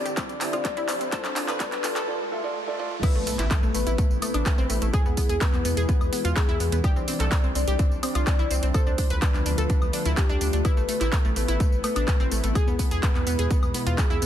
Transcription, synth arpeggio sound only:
0.05 0.13 G4 medium
0.17 0.25 C4 medium
0.41 0.48 C4 medium
0.53 0.60 F4 medium
0.65 0.72 C4 medium
0.77 0.84 E4 loud
0.89 0.96 C4 medium
1.01 1.08 C4 medium
1.13 1.20 A4 loud
1.25 1.32 D4 medium
1.36 1.44 D4 medium
1.48 1.56 B4 medium
1.60 1.67 D4 medium
1.72 1.79 D4 medium
1.84 1.91 D4 medium
1.96 2.03 A4 medium
3.03 3.10 E4 loud
3.15 3.22 A3 medium
3.27 3.34 A3 medium
3.39 3.46 E4 medium
3.51 3.58 A3 medium
3.63 3.70 A3 medium
3.75 3.82 A3 medium
3.87 3.94 E4 medium
3.98 4.06 A3 medium
4.22 4.29 A3 medium
4.34 4.41 D4 medium
4.46 4.53 A3 medium
4.58 4.65 C4 loud
4.70 4.77 A3 medium
4.82 4.89 A3 medium
4.94 5.01 G#4 loud
5.06 5.13 B3 medium
5.17 5.25 B3 medium
5.29 5.36 G#4 medium
5.41 5.48 B3 medium
5.53 5.60 B3 medium
5.65 5.72 B3 medium
5.77 5.84 G#4 medium
5.89 5.96 B3 medium
6.13 6.20 B3 medium
6.25 6.32 F4 medium
6.36 6.44 B3 medium
6.49 6.56 E4 loud
6.60 6.68 B3 medium
6.72 6.79 B3 medium
6.84 6.91 G4 loud
6.96 7.03 C4 medium
7.08 7.15 C4 medium
7.20 7.27 A4 medium
7.32 7.39 C4 medium
7.44 7.51 C4 medium
7.55 7.63 C4 medium
7.68 7.75 G4 medium
7.79 7.87 C4 medium
8.03 8.10 C4 medium
8.15 8.22 F4 medium
8.27 8.34 C4 medium
8.39 8.46 E4 medium
8.51 8.58 C4 medium
8.63 8.70 C4 medium
8.74 8.82 A4 loud
8.87 8.94 D4 medium
8.98 9.06 D4 medium
9.10 9.17 B4 medium
9.22 9.29 D4 medium
9.34 9.41 D4 medium
9.46 9.53 D4 medium
9.58 9.65 A4 medium
9.70 9.77 D4 medium
9.94 10.01 D4 medium
10.06 10.13 E4 medium
10.17 10.25 D4 medium
10.29 10.36 D4 loud
10.41 10.48 D4 medium
10.53 10.60 D4 medium
10.65 10.72 E4 loud
10.77 10.84 A3 medium
10.89 10.96 A3 medium
11.01 11.08 E4 loud
11.12 11.20 A3 medium
11.25 11.32 A3 medium
11.36 11.44 A3 medium
11.48 11.55 E4 medium
11.60 11.67 A3 medium
11.84 11.91 A3 medium
11.96 12.03 D4 medium
12.08 12.15 A3 medium
12.20 12.27 C4 medium
12.32 12.39 A3 medium
12.44 12.51 A3 medium
12.55 12.63 G#4 loud
12.68 12.75 B3 medium
12.79 12.87 B3 medium
12.91 12.98 G#4 medium
13.03 13.10 B3 medium
13.15 13.22 B3 medium
13.27 13.34 B3 medium
13.39 13.46 G#4 medium
13.51 13.58 B3 medium
13.74 13.82 B3 medium
13.86 13.94 F4 medium
13.98 14.06 B3 medium
14.10 14.17 E4 medium
14.22 14.25 B3 medium

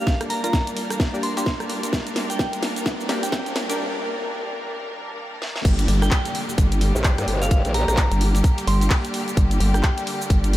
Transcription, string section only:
0.00 5.61 G3 medium
0.00 5.61 A#3 medium
0.00 5.61 D4 medium
0.00 5.61 A#4 medium
5.65 10.56 D3 medium
5.65 10.56 G3 medium
5.65 10.56 A#3 medium
5.65 10.56 G4 medium

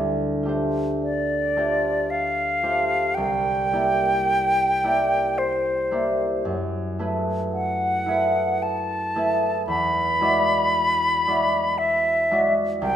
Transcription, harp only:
0.00 3.22 D2 soft
0.00 3.17 G3 soft
0.00 3.16 E4 soft
0.00 0.45 G4 soft
0.00 0.45 C5 soft
0.43 1.55 A3 soft
0.43 1.56 F4 soft
0.43 1.56 G4 soft
0.49 1.56 C5 soft
1.56 2.61 A3 soft
1.56 2.62 F4 soft
1.56 2.62 G4 soft
1.56 2.63 C5 soft
2.63 3.22 A3 soft
2.63 3.22 F4 soft
2.63 3.72 G4 soft
2.63 6.50 C5 soft
3.17 6.50 C2 soft
3.73 4.83 A#3 soft
3.73 4.83 E4 soft
3.73 4.83 G4 soft
3.73 4.84 D5 soft
4.84 5.90 A#3 soft
4.84 5.91 E4 soft
4.84 5.91 G4 soft
4.84 5.92 D5 soft
5.91 6.50 A#3 soft
5.91 6.98 E4 soft
5.91 6.50 G4 soft
5.91 6.51 D5 soft
6.45 9.72 F#2 soft
6.99 8.06 A3 soft
6.99 8.06 E4 soft
6.99 8.07 G#4 soft
6.99 8.07 B4 soft
8.06 9.14 A3 soft
8.06 9.15 E4 soft
8.06 9.15 G#4 soft
8.11 9.16 B4 soft
9.15 9.72 A3 soft
9.15 10.20 E4 soft
9.15 12.88 G#4 soft
9.15 12.88 B4 soft
9.68 12.88 E2 soft
10.21 11.26 G#3 soft
10.21 11.26 E4 soft
10.21 11.27 F#4 soft
10.21 11.27 D5 soft
11.27 12.30 G#3 soft
11.27 12.30 E4 soft
11.27 12.31 F#4 soft
11.27 12.31 D5 soft
12.31 12.87 G#3 soft
12.31 12.96 E4 soft
12.31 12.88 F#4 soft
12.31 12.96 D5 soft
12.82 12.96 C2 soft

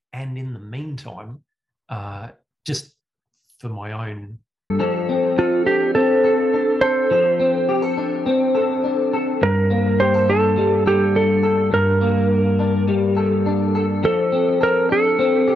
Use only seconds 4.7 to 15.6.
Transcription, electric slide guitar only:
5.39 5.65 F4 medium
5.66 5.94 G4 medium
5.95 6.84 A4 medium
6.81 7.64 C5 medium
9.43 10.02 A#4 medium
10.00 10.29 C5 medium
10.30 10.87 A4 medium
10.87 11.16 G4 medium
11.16 11.73 A4 medium
11.74 12.85 A#4 medium
14.05 14.58 A4 medium
14.63 14.92 A#4 medium
14.92 15.55 A4 medium

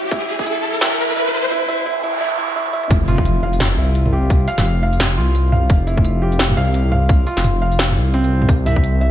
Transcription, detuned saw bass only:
2.91 3.77 F1 loud
3.77 4.04 C2 loud
4.05 4.47 C2 loud
4.58 5.19 F1 loud
5.17 5.51 C2 loud
5.52 5.68 C2 medium
5.70 6.56 F1 loud
6.57 6.83 C2 loud
6.85 7.26 C2 medium
7.37 7.98 F1 loud
7.96 8.30 C2 loud
8.31 8.48 C2 medium
8.49 9.11 C2 loud

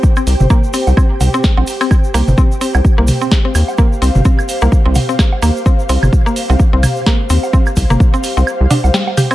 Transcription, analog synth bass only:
0.27 0.35 C2 loud
0.40 0.46 G1 medium
0.87 0.93 C2 medium
1.21 1.29 C2 medium
1.58 1.63 A#1 medium
2.14 2.22 C2 loud
2.28 2.34 G1 medium
2.75 2.81 C2 medium
2.98 3.11 C2 loud
3.55 3.63 D#2 medium
4.02 4.10 C2 loud
4.15 4.21 G1 medium
4.62 4.68 C2 medium
4.86 4.98 C2 loud
5.42 5.50 D#2 medium
5.89 5.97 C2 loud
6.03 6.09 G1 medium
6.50 6.56 C2 medium
6.73 6.86 C2 loud
7.30 7.38 D#2 medium
7.77 7.85 C2 loud
7.90 7.96 G1 medium
8.37 8.43 C2 medium
8.61 8.67 C2 loud
8.84 8.90 C2 medium

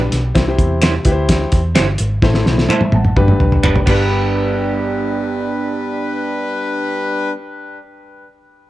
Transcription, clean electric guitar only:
0.82 0.92 C4 medium
0.82 0.93 E4 medium
0.82 0.93 G4 medium
0.82 0.93 C5 medium
1.75 1.86 C4 medium
1.75 1.86 E4 medium
1.75 1.87 G4 medium
1.75 1.87 C5 loud
2.69 2.80 C4 medium
2.69 2.80 E4 medium
2.69 2.80 A4 medium
2.69 2.81 C5 medium
3.63 3.74 B3 medium
3.63 3.74 D4 medium
3.63 3.75 G4 medium
3.63 3.75 B4 medium
3.86 7.36 B3 medium
3.86 7.38 D4 medium
3.86 7.39 G4 medium
3.91 7.41 B4 medium

